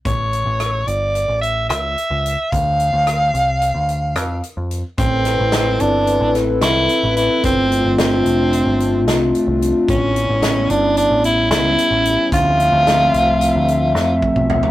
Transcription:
<<
  \new Staff \with { instrumentName = "Soprano saxophone" } { \time 9/8 \key a \minor \tempo 4. = 74 cis''4. d''4 e''8 e''4. | f''2.~ f''8 r4 | c'4. d'4 r8 e'4 e'8 | c'4 c'2 r4. |
cis'4. d'8 d'8 e'8 e'4. | f'2.~ f'8 r4 | }
  \new Staff \with { instrumentName = "Analog synth pad" } { \time 9/8 \key a \minor r1 r8 | r1 r8 | <c' e' a' b'>1~ <c' e' a' b'>8 | <a c' d' f'>1~ <a c' d' f'>8 |
<g b cis' e'>1~ <g b cis' e'>8 | <f a c' e''>1~ <f a c' e''>8 | }
  \new Staff \with { instrumentName = "Picked electric bass" } { \clef bass \time 9/8 \key a \minor a,,8. a,,8. g,,8. a,,8. cis,8 r16 cis,8 r16 | d,8. d,8. c,8. d,8. f,8 r16 f,8 r16 | a,,8. a,,8. g,,8. a,,8. c,8 r16 a,,8 r16 | g,,8. g,,8. f,,8. g,,8. c,8 r16 c,8 r16 |
a,,8. a,,8. g,,8. a,,8. cis,8 r16 a,,8 r16 | d,8. d,8. c,8. d,8. f,8 r16 b,,8 r16 | }
  \new DrumStaff \with { instrumentName = "Drums" } \drummode { \time 9/8 <hh bd>8 hh8 <hh ss>8 hh8 hh8 hh8 <hh ss>8 hh8 hh8 | <hh bd>8 hh8 <hh ss>8 hh8 hh8 hh8 <hh ss>8 hh8 hh8 | <hh bd>8 <hh sn>8 <hh sn>8 hh8 hh8 <hh sn>8 <hh sn>8 hh8 hh8 | <hh bd>8 hh8 <hh sn>8 hh8 hh8 hh8 <hh sn>8 hh8 hh8 |
<hh bd>8 hh8 <hh sn>8 hh8 hh8 hh8 <hh sn>8 hh8 hh8 | <hh bd>8 hh8 <hh sn>8 hh8 hh8 hh8 sn8 bd16 bd16 tomfh16 tomfh16 | }
>>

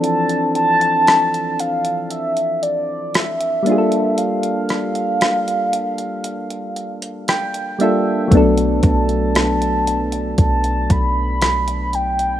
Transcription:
<<
  \new Staff \with { instrumentName = "Soft synth lead" } { \time 4/4 \key b \phrygian \tempo 4 = 58 a''8 a''4 f''8 e''8 d''8 e''4 | f''2.~ f''8 r8 | r8 a''4. a''8 b''4 g''8 | }
  \new Staff \with { instrumentName = "Synth keys" } { \time 4/4 \key b \phrygian << { r1 | r2. g''8 e''8 | r1 | } \\ { <e f c' d' a'>2.~ <e f c' d' a'>8 <g bes d' f' gis' a'>8~ | <g bes d' f' gis' a'>2.~ <g bes d' f' gis' a'>8 <g bes d' f' a'>8 | <fis a b d' a'>1 | } >> }
  \new Staff \with { instrumentName = "808-style bass" } { \clef bass \time 4/4 \key b \phrygian r1 | r1 | b,,8 b,,4. b,,8 b,,4. | }
  \new DrumStaff \with { instrumentName = "Drums" } \drummode { \time 4/4 hh16 hh16 hh16 hh16 <hh ss>16 hh16 hh16 hh16 hh16 hh16 hh8 <hh ss>16 hh16 hh16 hh16 | hh16 hh16 <hh ss>16 hh16 <hh ss>16 hh16 hh16 hh16 hh16 hh16 hh16 hh16 <hh ss>16 hh16 hh8 | <hh bd>16 hh16 <hh bd>16 hh16 <hh ss>16 hh16 hh16 hh16 <hh bd>16 hh16 <hh bd>8 <hh ss>16 hh16 hh16 hh16 | }
>>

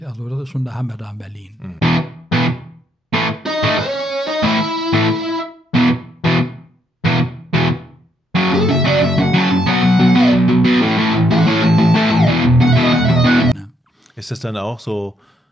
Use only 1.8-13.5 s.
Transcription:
<<
  \new Staff \with { instrumentName = "Lead electric guitar" } { \time 4/4 \key e \lydian \tempo 4 = 184 r1 | r4 <dis' dis''>4 <cis' cis''>4. <dis' dis''>8 | <e' e''>2. r4 | r1 |
r1 | r8 a'8 e''8 d''8 e''8 fis''8 a''4 | fis''2 r2 | r4 <a' fis''>8 <cis'' a''>8 a''2 |
r4 \tuplet 3/2 { fis''8 e''8 dis''8 fis''8 e''8 dis''8 fis''8 e''8 dis''8 } | }
  \new Staff \with { instrumentName = "Overdriven electric guitar" } { \clef bass \time 4/4 \key e \lydian <e, b, e>8 r4 <e, b, e>8 r2 | <a, e a>8 r4 <a, e a>8 r2 | <a, e a>8 r4 <a, e a>8 r2 | <e, b, e>8 r4 <e, b, e>8 r2 |
<e, b, e>8 r4 <e, b, e>8 r2 | <fis, cis fis>8 <fis, cis>8 <fis, cis>8 <fis, cis fis>8 <fis, cis>8 <fis, cis>8 <fis, cis fis>8 <fis, cis>8 | <b, fis b>8 <b, fis>8 <b, fis>8 <b, fis b>8 <b, fis>8 <b, fis>8 <b, fis b>8 <a, e a>8 | <a, e a>8 <a, e>8 <a, e>8 <a, e a>8 <a, e>8 <a, e>8 <a, e a>8 <a, e>8 |
<e, b, e>8 <e, b,>8 <e, b,>8 <e, b, e>8 <e, b,>8 <e, b,>8 <e, b, e>8 <e, b,>8 | }
>>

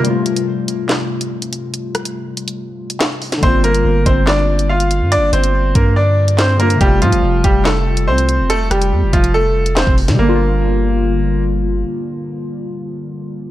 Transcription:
<<
  \new Staff \with { instrumentName = "Grand piano" } { \time 4/4 \key g \minor \tempo 4 = 142 r1 | r1 | <c' c''>8 <bes bes'>4 <c' c''>8 <d' d''>4 <f' f''>4 | <d' d''>8 <c' c''>4 <bes bes'>8 <d' d''>4 <c' c''>8 <bes bes'>8 |
<g g'>8 <f f'>4 <g g'>8 <a a'>4 <c' c''>4 | <a a'>8 <g g'>4 <f f'>8 <a a'>4 <c' c''>8 r8 | bes2. r4 | r1 | }
  \new Staff \with { instrumentName = "Synth keys" } { \clef bass \time 4/4 \key g \minor <c g a f'>1~ | <c g a f'>1 | <d g bes f'>1~ | <d g bes f'>2.~ <d g bes f'>8 <d g bes f'>8 |
<c g a f'>1~ | <c g a f'>1 | <d g bes f'>1~ | <d g bes f'>1 | }
  \new Staff \with { instrumentName = "808-style bass" } { \clef bass \time 4/4 \key g \minor r1 | r1 | g,,4 g,,8 g,,2~ g,,16 g,16~ | g,32 g,,16. g,,4 g,2~ g,8 |
f,,8 a,16 f,,16 f,,8 f,,4. c,8. f,,16~ | f,,8 f,,8 f,16 f,,16 f,,4.~ f,,16 f,,8 c16 | g,,1 | r1 | }
  \new DrumStaff \with { instrumentName = "Drums" } \drummode { \time 4/4 hh8 hh16 hh16 r8 hh8 <hc sn>8. hh16 r16 hh16 hh8 | hh8 <hh ss>16 hh16 r8 hh16 hh16 r8. hh16 <hc hh sn>8 hho16 <hh sn>16 | <hh bd>8 hh16 hh16 r8 <hh bd>8 <hc sn>8. hh16 r16 hh16 hh8 | hh8 hh16 hh16 r8 <hh bd>8 r8. hh16 <hc hh sn>8 hh16 hh16 |
<hh bd>8 hh16 hh16 r8 <hh bd>8 <hc sn>8. hh16 r16 hh16 hh8 | hh8 <hh ss>16 hh16 r8 <hh bd>16 hh16 r8. hh16 <hc hh sn>16 bd16 hho16 <hh sn>16 | r4 r4 r4 r4 | r4 r4 r4 r4 | }
>>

